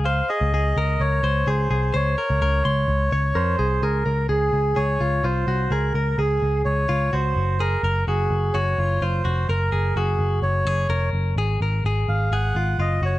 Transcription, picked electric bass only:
X:1
M:4/4
L:1/16
Q:1/4=127
K:Db
V:1 name="Picked electric bass" clef=bass
D,,2 z D,, D,,2 D,,2 D,,2 D,,2 D,,2 C,,2 | D,,2 z D,, D,,2 D,,2 D,,2 D,,2 F,,2 C,,2 | D,,2 D,,2 D,,2 D,,2 D,,2 D,,2 C,,2 C,,2 | D,,2 D,,2 D,,2 D,,2 D,,2 D,,2 D,,2 G,,,2- |
G,,,2 G,,,2 G,,,2 G,,,2 G,,,2 G,,,2 G,,,2 F,,,2 | G,,,2 G,,,2 G,,,2 G,,,2 G,,,2 G,,,2 F,,,2 G,,,2 | A,,,2 A,,,2 A,,,2 A,,,2 A,,,2 A,,,2 G,,,2 G,,,2 |]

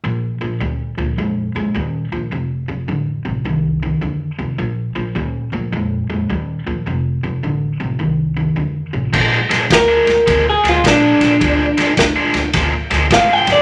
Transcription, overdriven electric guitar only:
X:1
M:4/4
L:1/16
Q:"Swing" 1/4=106
K:Bbmix
V:1 name="Overdriven electric guitar" clef=bass
[B,,F,]2 [B,,F,]2 [B,,G,]2 [B,,F,]2 [B,,A,]2 [B,,A,]2 [B,,G,]2 [B,,F,]2 | [F,,C,]2 [F,,C,]2 [F,,D,]2 [F,,C,]2 [F,,E,]2 [F,,E,]2 [F,,D,]2 [F,,C,]2 | [B,,F,]2 [B,,F,]2 [B,,G,]2 [B,,F,]2 [B,,A,]2 [B,,A,]2 [B,,G,]2 [B,,F,]2 | [F,,C,]2 [F,,C,]2 [F,,D,]2 [F,,C,]2 [F,,E,]2 [F,,E,]2 [F,,D,]2 [F,,C,]2 |
[B,,F,A,D] z [B,,F,A,D] z2 [B,,F,A,D] z2 [B,,F,A,D] z [B,,F,A,D] z [B,,F,A,D] [B,,F,A,D] [B,,F,A,D] z | [B,,F,A,D] z [B,,F,A,D] z2 [B,,F,A,D] z2 [B,,F,A,D] z [B,,F,A,D] z [B,,F,A,D] [B,,F,A,D] [B,,F,A,D] z |]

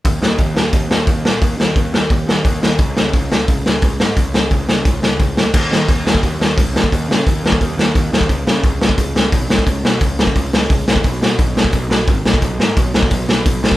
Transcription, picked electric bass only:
X:1
M:4/4
L:1/8
Q:1/4=175
K:Dbmix
V:1 name="Picked electric bass" clef=bass
E,, E,, E,, E,, E,, E,, E,, B,, | E,, E,, E,, E,, E,, E,, E,, E,, | D,, D,, D,, D,, D,, D,, D,, A,, | D,, D,, D,, D,, D,, D,, D,, =D,, |
E,, E, E,, E,, E,, E,, D,, E,, | E,, D, E,, E,, E,, E,, E,, E,, | ^C,, ^C, C,, C,, C,, C,, =B,,, C,, | ^C,, =B,, C,, C,, C,, C,, C,, C,, |
C,, C, C,, C,, C,, C,, A,,, C,, | C,, A,, C,, C,, C,, C,, C,, C,, |]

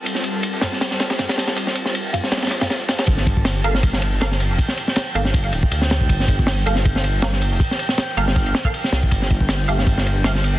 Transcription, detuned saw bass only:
X:1
M:4/4
L:1/16
Q:"Swing 16ths" 1/4=159
K:Fmix
V:1 name="Detuned saw bass" clef=bass
z16 | z16 | G,,,6 G,,,8- G,,, F,,, | z6 G,,,4 D,,, z D,,4 |
G,,,6 G,,,8- G,,, F,,, | z6 G,,,4 z4 C,,2 | G,,,6 G,,,8- G,,, F,,, |]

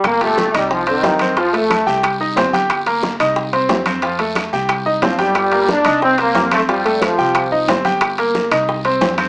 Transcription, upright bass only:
X:1
M:4/4
L:1/8
Q:1/4=180
K:Cdor
V:1 name="Upright bass" clef=bass
G,,,3 C,,3 F,,2- | F,,3 C,,3 G,,,2- | G,,,3 C,,3 F,,2- | F,,3 C,,3 G,,,2- |
G,,,3 C,,3 F,,2- | F,,3 C,,3 G,,,2- | G,,,3 C,,3 F,,2 |]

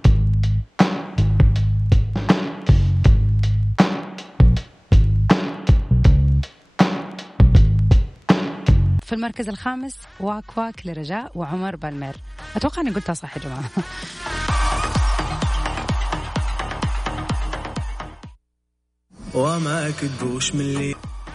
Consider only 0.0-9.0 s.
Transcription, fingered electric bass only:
X:1
M:4/4
L:1/16
Q:"Swing 16ths" 1/4=80
K:C#dor
V:1 name="Fingered electric bass" clef=bass
G,,,3 z3 G,,,6 z2 F,,,2 | G,,,4 z3 A,,, z2 G,,,2 z3 B,,, | C,,2 z4 z B,,, G,,,2 z4 F,,,2 |]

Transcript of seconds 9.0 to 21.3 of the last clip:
في المركز الخامس واك واك لرجاء وعمر بالمير. أتوقع أني قلتها صح يا جماعة. وما كدبوش من اللي